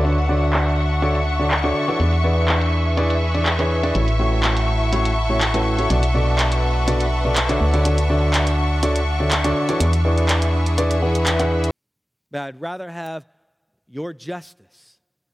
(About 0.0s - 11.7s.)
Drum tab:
HH |xx--xx--xx--xx-x|xx--xx--xx-xxx-x|xx--xx--xx--xx-x|xx--xx--xx--xx-x|
CP |----x-------x---|----x-------xx--|----x-------x---|----x-------xx--|

HH |xx--xx--xx--xx-x|xx-xxx-xxx-xxx-x|
CP |----x-------x---|----x-------xx--|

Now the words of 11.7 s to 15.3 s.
But I'd rather have your justice